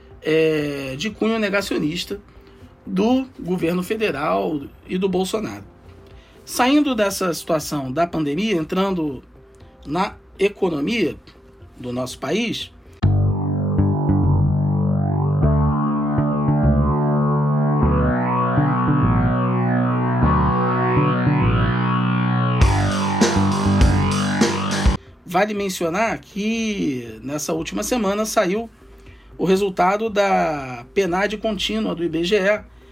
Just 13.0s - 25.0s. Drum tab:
HH |----------------|----------------|----------------|----------------|
SD |----------------|----------------|----------------|----------------|
BD |----------------|----------------|----------------|----------------|

HH |o-o-o-o-o-o-o-o-|
SD |----o-------o-o-|
BD |o-------o------o|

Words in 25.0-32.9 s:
vale mencionar que nessa última semana saiu o resultado da PNAD contínua do IBGE,